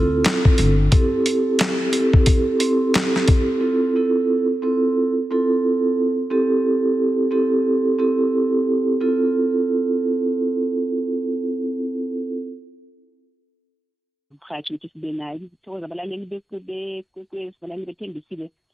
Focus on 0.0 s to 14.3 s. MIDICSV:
0, 0, Header, 1, 4, 480
1, 0, Start_track
1, 0, Tempo, 674157
1, 655, Time_signature, 4, 2, 24, 8
1, 10184, End_track
2, 0, Start_track
2, 0, Title_t, "Vibraphone"
2, 0, Program_c, 0, 11
2, 0, Note_on_c, 0, 60, 91
2, 0, Note_on_c, 0, 64, 82
2, 0, Note_on_c, 0, 65, 83
2, 0, Note_on_c, 0, 69, 106
2, 504, Note_off_c, 0, 60, 0
2, 505, Note_off_c, 0, 64, 0
2, 507, Note_off_c, 0, 65, 0
2, 508, Note_off_c, 0, 69, 0
2, 647, Note_on_c, 0, 60, 93
2, 650, Note_on_c, 0, 64, 85
2, 653, Note_on_c, 0, 67, 90
2, 655, Note_on_c, 0, 69, 104
2, 1326, Note_off_c, 0, 60, 0
2, 1327, Note_off_c, 0, 64, 0
2, 1328, Note_off_c, 0, 67, 0
2, 1330, Note_off_c, 0, 69, 0
2, 1364, Note_on_c, 0, 60, 89
2, 1367, Note_on_c, 0, 64, 80
2, 1369, Note_on_c, 0, 67, 83
2, 1372, Note_on_c, 0, 69, 104
2, 1819, Note_off_c, 0, 60, 0
2, 1821, Note_off_c, 0, 64, 0
2, 1822, Note_off_c, 0, 67, 0
2, 1823, Note_off_c, 0, 69, 0
2, 1846, Note_on_c, 0, 60, 97
2, 1849, Note_on_c, 0, 64, 87
2, 1852, Note_on_c, 0, 67, 83
2, 1855, Note_on_c, 0, 69, 102
2, 2525, Note_off_c, 0, 60, 0
2, 2527, Note_off_c, 0, 64, 0
2, 2528, Note_off_c, 0, 67, 0
2, 2529, Note_off_c, 0, 69, 0
2, 2563, Note_on_c, 0, 60, 95
2, 2566, Note_on_c, 0, 64, 83
2, 2569, Note_on_c, 0, 65, 91
2, 2571, Note_on_c, 0, 69, 100
2, 2794, Note_off_c, 0, 60, 0
2, 2795, Note_off_c, 0, 64, 0
2, 2797, Note_off_c, 0, 65, 0
2, 2798, Note_off_c, 0, 69, 0
2, 2817, Note_on_c, 0, 60, 88
2, 2820, Note_on_c, 0, 64, 87
2, 2822, Note_on_c, 0, 65, 82
2, 2825, Note_on_c, 0, 69, 98
2, 3166, Note_off_c, 0, 60, 0
2, 3168, Note_off_c, 0, 64, 0
2, 3169, Note_off_c, 0, 65, 0
2, 3170, Note_off_c, 0, 69, 0
2, 3290, Note_on_c, 0, 60, 85
2, 3293, Note_on_c, 0, 64, 82
2, 3296, Note_on_c, 0, 65, 77
2, 3298, Note_on_c, 0, 69, 92
2, 3643, Note_off_c, 0, 60, 0
2, 3644, Note_off_c, 0, 64, 0
2, 3646, Note_off_c, 0, 65, 0
2, 3647, Note_off_c, 0, 69, 0
2, 3778, Note_on_c, 0, 60, 90
2, 3782, Note_on_c, 0, 64, 81
2, 3784, Note_on_c, 0, 65, 80
2, 3787, Note_on_c, 0, 69, 105
2, 4344, Note_off_c, 0, 60, 0
2, 4345, Note_off_c, 0, 64, 0
2, 4347, Note_off_c, 0, 65, 0
2, 4348, Note_off_c, 0, 69, 0
2, 4487, Note_on_c, 0, 60, 95
2, 4490, Note_on_c, 0, 64, 83
2, 4492, Note_on_c, 0, 67, 89
2, 4495, Note_on_c, 0, 69, 97
2, 5166, Note_off_c, 0, 60, 0
2, 5167, Note_off_c, 0, 64, 0
2, 5168, Note_off_c, 0, 67, 0
2, 5170, Note_off_c, 0, 69, 0
2, 5203, Note_on_c, 0, 60, 85
2, 5206, Note_on_c, 0, 64, 78
2, 5209, Note_on_c, 0, 67, 76
2, 5211, Note_on_c, 0, 69, 99
2, 5659, Note_off_c, 0, 60, 0
2, 5660, Note_off_c, 0, 64, 0
2, 5662, Note_off_c, 0, 67, 0
2, 5663, Note_off_c, 0, 69, 0
2, 5686, Note_on_c, 0, 60, 93
2, 5689, Note_on_c, 0, 64, 82
2, 5691, Note_on_c, 0, 67, 82
2, 5694, Note_on_c, 0, 69, 100
2, 6365, Note_off_c, 0, 60, 0
2, 6366, Note_off_c, 0, 64, 0
2, 6368, Note_off_c, 0, 67, 0
2, 6369, Note_off_c, 0, 69, 0
2, 6411, Note_on_c, 0, 60, 83
2, 6414, Note_on_c, 0, 64, 75
2, 6416, Note_on_c, 0, 65, 75
2, 6418, Note_on_c, 0, 69, 95
2, 8819, Note_off_c, 0, 60, 0
2, 8822, Note_off_c, 0, 64, 0
2, 8824, Note_off_c, 0, 65, 0
2, 8826, Note_off_c, 0, 69, 0
2, 10184, End_track
3, 0, Start_track
3, 0, Title_t, "Upright bass"
3, 0, Program_c, 1, 32
3, 0, Note_on_c, 1, 38, 101
3, 148, Note_off_c, 1, 38, 0
3, 419, Note_on_c, 1, 31, 87
3, 613, Note_off_c, 1, 31, 0
3, 10184, End_track
4, 0, Start_track
4, 0, Title_t, "Drums"
4, 174, Note_on_c, 9, 42, 79
4, 182, Note_on_c, 9, 39, 87
4, 184, Note_on_c, 9, 38, 107
4, 245, Note_off_c, 9, 42, 0
4, 253, Note_off_c, 9, 39, 0
4, 255, Note_off_c, 9, 38, 0
4, 321, Note_on_c, 9, 36, 90
4, 392, Note_off_c, 9, 36, 0
4, 412, Note_on_c, 9, 42, 66
4, 484, Note_off_c, 9, 42, 0
4, 654, Note_on_c, 9, 42, 87
4, 656, Note_on_c, 9, 36, 106
4, 725, Note_off_c, 9, 42, 0
4, 727, Note_off_c, 9, 36, 0
4, 896, Note_on_c, 9, 42, 77
4, 967, Note_off_c, 9, 42, 0
4, 1131, Note_on_c, 9, 42, 94
4, 1143, Note_on_c, 9, 39, 89
4, 1145, Note_on_c, 9, 38, 115
4, 1202, Note_off_c, 9, 42, 0
4, 1214, Note_off_c, 9, 39, 0
4, 1216, Note_off_c, 9, 38, 0
4, 1373, Note_on_c, 9, 42, 80
4, 1444, Note_off_c, 9, 42, 0
4, 1520, Note_on_c, 9, 36, 86
4, 1591, Note_off_c, 9, 36, 0
4, 1610, Note_on_c, 9, 42, 101
4, 1615, Note_on_c, 9, 36, 91
4, 1681, Note_off_c, 9, 42, 0
4, 1687, Note_off_c, 9, 36, 0
4, 1852, Note_on_c, 9, 42, 75
4, 1923, Note_off_c, 9, 42, 0
4, 2094, Note_on_c, 9, 42, 77
4, 2102, Note_on_c, 9, 39, 87
4, 2104, Note_on_c, 9, 38, 106
4, 2166, Note_off_c, 9, 42, 0
4, 2173, Note_off_c, 9, 39, 0
4, 2175, Note_off_c, 9, 38, 0
4, 2249, Note_on_c, 9, 38, 36
4, 2321, Note_off_c, 9, 38, 0
4, 2332, Note_on_c, 9, 42, 66
4, 2337, Note_on_c, 9, 36, 91
4, 2403, Note_off_c, 9, 42, 0
4, 2408, Note_off_c, 9, 36, 0
4, 10184, End_track
0, 0, End_of_file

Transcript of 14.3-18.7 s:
mhathi ukuthi sibe nayo thokoza abalaleli bekwesibalaleli bethembisile.